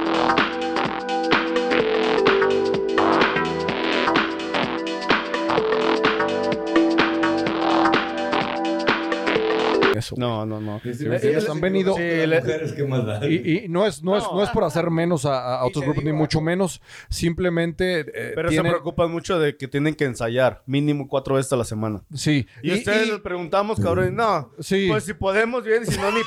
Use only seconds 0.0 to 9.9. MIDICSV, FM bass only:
0, 0, Header, 1, 2, 480
1, 0, Start_track
1, 0, Key_signature, 1, "minor"
1, 0, Tempo, 472441
1, 1825, Time_signature, 4, 2, 24, 8
1, 10095, End_track
2, 0, Start_track
2, 0, Title_t, "FM bass"
2, 0, Program_c, 0, 39
2, 293, Note_on_c, 0, 28, 98
2, 750, Note_off_c, 0, 28, 0
2, 2453, Note_on_c, 0, 31, 97
2, 2770, Note_off_c, 0, 31, 0
2, 3413, Note_on_c, 0, 40, 96
2, 3730, Note_off_c, 0, 40, 0
2, 4134, Note_on_c, 0, 28, 97
2, 4590, Note_off_c, 0, 28, 0
2, 6294, Note_on_c, 0, 31, 94
2, 6610, Note_off_c, 0, 31, 0
2, 7104, Note_on_c, 0, 28, 98
2, 7330, Note_off_c, 0, 28, 0
2, 7345, Note_on_c, 0, 31, 96
2, 7570, Note_off_c, 0, 31, 0
2, 7973, Note_on_c, 0, 28, 100
2, 8430, Note_off_c, 0, 28, 0
2, 10095, End_track
0, 0, End_of_file